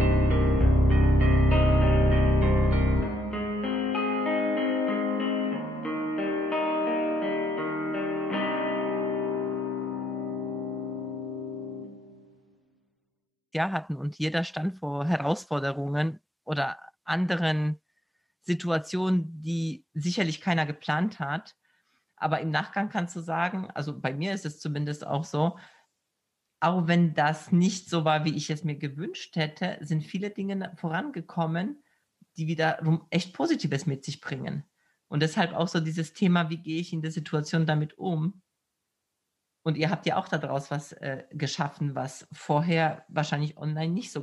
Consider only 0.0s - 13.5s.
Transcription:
0, 0, Header, 1, 4, 480
1, 0, Start_track
1, 0, Key_signature, -3, "minor"
1, 0, Tempo, 607287
1, 478, Time_signature, 4, 2, 24, 8
1, 3360, Tempo, 643087
1, 4800, Tempo, 696864
1, 5760, Tempo, 744417
1, 6240, Tempo, 762389
1, 9517, End_track
2, 0, Start_track
2, 0, Title_t, "Clean electric guitar"
2, 0, Program_c, 0, 27
2, 0, Note_on_c, 0, 75, 50
2, 7, Note_on_c, 0, 72, 54
2, 241, Note_off_c, 0, 72, 0
2, 244, Note_on_c, 0, 70, 50
2, 480, Note_off_c, 0, 70, 0
2, 721, Note_off_c, 0, 75, 0
2, 721, Note_on_c, 0, 75, 50
2, 947, Note_off_c, 0, 75, 0
2, 956, Note_on_c, 0, 75, 57
2, 1192, Note_off_c, 0, 75, 0
2, 1195, Note_on_c, 0, 72, 53
2, 1669, Note_off_c, 0, 72, 0
2, 1672, Note_on_c, 0, 75, 48
2, 1909, Note_off_c, 0, 75, 0
2, 1913, Note_on_c, 0, 72, 48
2, 2153, Note_off_c, 0, 72, 0
2, 2155, Note_on_c, 0, 70, 50
2, 2394, Note_off_c, 0, 70, 0
2, 9517, End_track
3, 0, Start_track
3, 0, Title_t, "Clean electric guitar"
3, 0, Program_c, 1, 27
3, 0, Note_on_c, 1, 48, 44
3, 0, Note_on_c, 1, 55, 45
3, 0, Note_on_c, 1, 63, 49
3, 2, Note_on_c, 1, 43, 48
3, 232, Note_off_c, 1, 48, 0
3, 242, Note_on_c, 1, 48, 45
3, 480, Note_on_c, 1, 36, 48
3, 706, Note_off_c, 1, 43, 0
3, 715, Note_on_c, 1, 43, 44
3, 718, Note_off_c, 1, 55, 0
3, 947, Note_off_c, 1, 48, 0
3, 956, Note_on_c, 1, 48, 46
3, 1194, Note_off_c, 1, 63, 0
3, 1197, Note_on_c, 1, 63, 46
3, 1436, Note_on_c, 1, 55, 44
3, 1665, Note_off_c, 1, 48, 0
3, 1675, Note_off_c, 1, 36, 0
3, 1675, Note_on_c, 1, 48, 43
3, 1903, Note_off_c, 1, 43, 0
3, 1912, Note_on_c, 1, 43, 48
3, 2142, Note_off_c, 1, 48, 0
3, 2152, Note_on_c, 1, 48, 41
3, 2391, Note_on_c, 1, 44, 50
3, 2392, Note_off_c, 1, 43, 0
3, 2392, Note_off_c, 1, 48, 0
3, 2394, Note_off_c, 1, 55, 0
3, 2633, Note_on_c, 1, 56, 41
3, 2874, Note_on_c, 1, 60, 44
3, 3117, Note_off_c, 1, 63, 0
3, 3120, Note_on_c, 1, 68, 45
3, 3366, Note_on_c, 1, 63, 40
3, 3587, Note_off_c, 1, 60, 0
3, 3592, Note_off_c, 1, 44, 0
3, 3596, Note_on_c, 1, 60, 39
3, 3823, Note_off_c, 1, 56, 0
3, 3832, Note_on_c, 1, 56, 42
3, 4058, Note_off_c, 1, 60, 0
3, 4067, Note_on_c, 1, 60, 39
3, 4307, Note_on_c, 1, 39, 43
3, 4308, Note_off_c, 1, 60, 0
3, 4309, Note_off_c, 1, 56, 0
3, 4309, Note_off_c, 1, 68, 0
3, 4553, Note_on_c, 1, 51, 39
3, 4801, Note_on_c, 1, 55, 40
3, 5033, Note_off_c, 1, 63, 0
3, 5033, Note_on_c, 1, 63, 41
3, 5274, Note_on_c, 1, 58, 42
3, 5507, Note_off_c, 1, 55, 0
3, 5513, Note_off_c, 1, 39, 0
3, 5515, Note_on_c, 1, 55, 37
3, 5756, Note_off_c, 1, 51, 0
3, 5764, Note_on_c, 1, 51, 40
3, 5990, Note_off_c, 1, 55, 0
3, 5998, Note_on_c, 1, 55, 35
3, 6229, Note_on_c, 1, 36, 51
3, 6239, Note_on_c, 1, 43, 53
3, 6240, Note_off_c, 1, 55, 0
3, 6240, Note_off_c, 1, 63, 0
3, 6241, Note_off_c, 1, 58, 0
3, 6242, Note_off_c, 1, 51, 0
3, 6245, Note_on_c, 1, 48, 52
3, 6249, Note_on_c, 1, 55, 58
3, 6255, Note_on_c, 1, 63, 53
3, 8433, Note_off_c, 1, 36, 0
3, 8443, Note_off_c, 1, 43, 0
3, 8448, Note_off_c, 1, 48, 0
3, 8452, Note_off_c, 1, 55, 0
3, 8458, Note_off_c, 1, 63, 0
3, 9517, End_track
4, 0, Start_track
4, 0, Title_t, "Fingered electric bass"
4, 0, Program_c, 2, 33
4, 0, Note_on_c, 2, 24, 55
4, 447, Note_off_c, 2, 24, 0
4, 479, Note_on_c, 2, 24, 51
4, 2362, Note_off_c, 2, 24, 0
4, 9517, End_track
0, 0, End_of_file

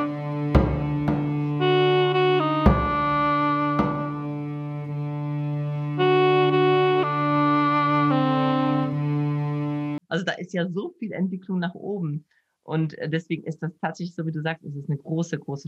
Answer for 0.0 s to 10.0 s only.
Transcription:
0, 0, Header, 1, 4, 480
1, 0, Start_track
1, 0, Key_signature, 2, "major"
1, 0, Tempo, 1054482
1, 249, Time_signature, 4, 2, 24, 8
1, 1209, Tempo, 1134216
1, 2169, Tempo, 1077199
1, 2649, Tempo, 1043478
1, 4479, End_track
2, 0, Start_track
2, 0, Title_t, "Cor anglais"
2, 0, Program_c, 0, 69
2, 731, Note_on_c, 0, 66, 80
2, 952, Note_off_c, 0, 66, 0
2, 974, Note_on_c, 0, 66, 79
2, 1090, Note_on_c, 0, 63, 70
2, 1097, Note_off_c, 0, 66, 0
2, 1215, Note_on_c, 0, 62, 78
2, 1221, Note_off_c, 0, 63, 0
2, 1935, Note_off_c, 0, 62, 0
2, 2643, Note_on_c, 0, 66, 85
2, 2872, Note_off_c, 0, 66, 0
2, 2885, Note_on_c, 0, 66, 73
2, 3124, Note_on_c, 0, 62, 82
2, 3131, Note_off_c, 0, 66, 0
2, 3619, Note_on_c, 0, 60, 76
2, 3626, Note_off_c, 0, 62, 0
2, 3979, Note_off_c, 0, 60, 0
2, 4479, End_track
3, 0, Start_track
3, 0, Title_t, "String section"
3, 0, Program_c, 1, 48
3, 0, Note_on_c, 1, 50, 45
3, 2161, Note_off_c, 1, 50, 0
3, 2167, Note_on_c, 1, 50, 49
3, 4479, Note_off_c, 1, 50, 0
3, 4479, End_track
4, 0, Start_track
4, 0, Title_t, "Frame drum"
4, 249, Note_on_c, 9, 64, 65
4, 294, Note_off_c, 9, 64, 0
4, 491, Note_on_c, 9, 64, 40
4, 536, Note_off_c, 9, 64, 0
4, 1210, Note_on_c, 9, 64, 60
4, 1252, Note_off_c, 9, 64, 0
4, 1689, Note_on_c, 9, 64, 43
4, 1731, Note_off_c, 9, 64, 0
4, 4479, End_track
0, 0, End_of_file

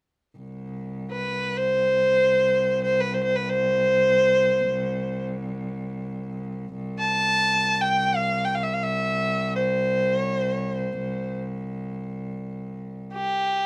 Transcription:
0, 0, Header, 1, 3, 480
1, 0, Start_track
1, 0, Tempo, 500000
1, 13105, End_track
2, 0, Start_track
2, 0, Title_t, "Kamancheh"
2, 0, Program_c, 0, 110
2, 1071, Note_on_c, 0, 71, 68
2, 1508, Note_on_c, 0, 72, 81
2, 1522, Note_off_c, 0, 71, 0
2, 2719, Note_off_c, 0, 72, 0
2, 2725, Note_on_c, 0, 72, 74
2, 2881, Note_on_c, 0, 71, 70
2, 2896, Note_off_c, 0, 72, 0
2, 3009, Note_on_c, 0, 72, 63
2, 3024, Note_off_c, 0, 71, 0
2, 3103, Note_off_c, 0, 72, 0
2, 3108, Note_on_c, 0, 72, 68
2, 3223, Note_on_c, 0, 71, 65
2, 3238, Note_off_c, 0, 72, 0
2, 3354, Note_on_c, 0, 72, 83
2, 3368, Note_off_c, 0, 71, 0
2, 5028, Note_off_c, 0, 72, 0
2, 6711, Note_on_c, 0, 81, 97
2, 7499, Note_on_c, 0, 79, 84
2, 7514, Note_off_c, 0, 81, 0
2, 7834, Note_on_c, 0, 77, 76
2, 7848, Note_off_c, 0, 79, 0
2, 8110, Note_on_c, 0, 79, 62
2, 8125, Note_off_c, 0, 77, 0
2, 8204, Note_on_c, 0, 77, 63
2, 8219, Note_off_c, 0, 79, 0
2, 8288, Note_on_c, 0, 76, 57
2, 8303, Note_off_c, 0, 77, 0
2, 8386, Note_on_c, 0, 77, 66
2, 8401, Note_off_c, 0, 76, 0
2, 8475, Note_on_c, 0, 76, 75
2, 8490, Note_off_c, 0, 77, 0
2, 9169, Note_off_c, 0, 76, 0
2, 9174, Note_on_c, 0, 72, 68
2, 9779, Note_off_c, 0, 72, 0
2, 9779, Note_on_c, 0, 73, 68
2, 9951, Note_off_c, 0, 73, 0
2, 9951, Note_on_c, 0, 72, 68
2, 10124, Note_off_c, 0, 72, 0
2, 10124, Note_on_c, 0, 73, 68
2, 10287, Note_off_c, 0, 73, 0
2, 10287, Note_on_c, 0, 72, 68
2, 10889, Note_off_c, 0, 72, 0
2, 12607, Note_on_c, 0, 67, 72
2, 13105, Note_off_c, 0, 67, 0
2, 13105, End_track
3, 0, Start_track
3, 0, Title_t, "Cello"
3, 0, Program_c, 1, 42
3, 363, Note_on_c, 1, 36, 52
3, 6472, Note_off_c, 1, 36, 0
3, 6478, Note_on_c, 1, 36, 53
3, 12669, Note_off_c, 1, 36, 0
3, 13105, End_track
0, 0, End_of_file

